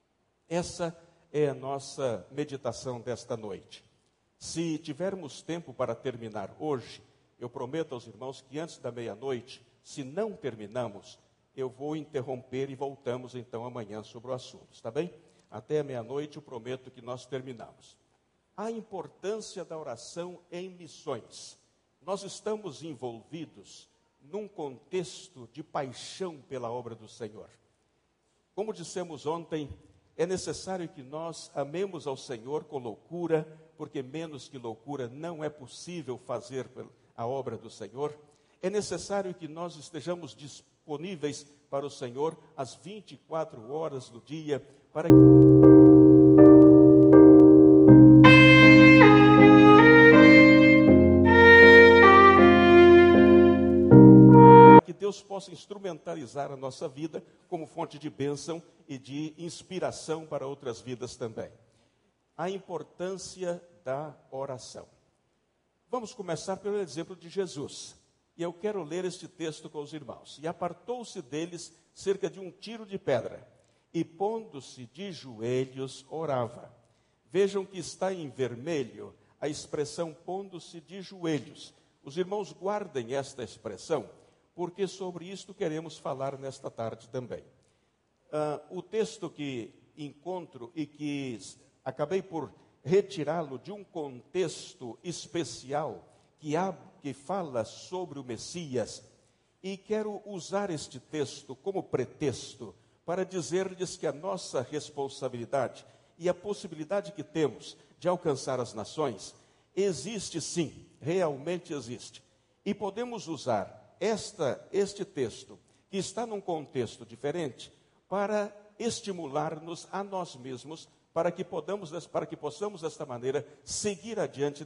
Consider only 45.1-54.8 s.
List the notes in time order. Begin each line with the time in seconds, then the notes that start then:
Already playing: C2 C3 A#3 D#4 G4 C5
45.62 A#3 D#4 G4 C5
46.37 A#3 D#4 G4 D5
47.12 A#3 D#4 G4 C5
47.87 C2 C3 G#3 C4 D#4 C5
48.24 C5
48.62 G#3 C4 D#4 C5
49.03 G#4
49.38 G#3 C4 D#4 G#4 C5
49.78 A#4
50.12 G#3 C4 D#4 C5 D5
50.88 F1 F2 G#3 C4 F4 C5
51.28 A#4
51.62 G#3 C4 F4 C5
52.02 G4
52.38 G#3 C4 F4 C5
53.14 G#3 C4 F4 C5
53.91 C2 C3 G3 C4 D#4 A#4
54.32 A#4
54.66 G3 C4 D#4 A#4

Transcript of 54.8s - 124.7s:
que Deus possa instrumentalizar a nossa vida como fonte de bênção e de inspiração para outras vidas também. A importância da oração. Vamos começar pelo exemplo de Jesus. E eu quero ler este texto com os irmãos. E apartou-se deles cerca de um tiro de pedra, e pondo-se de joelhos, orava. Vejam que está em vermelho a expressão pondo-se de joelhos. Os irmãos guardem esta expressão, porque sobre isto queremos falar nesta tarde também. Uh, o texto que encontro e que acabei por retirá-lo de um contexto especial que, há, que fala sobre o Messias, e quero usar este texto como pretexto para dizer-lhes que a nossa responsabilidade e a possibilidade que temos de alcançar as nações existe sim, realmente existe. E podemos usar esta, este texto, que está num contexto diferente, para estimular-nos a nós mesmos, para que, podamos, para que possamos, desta maneira, seguir adiante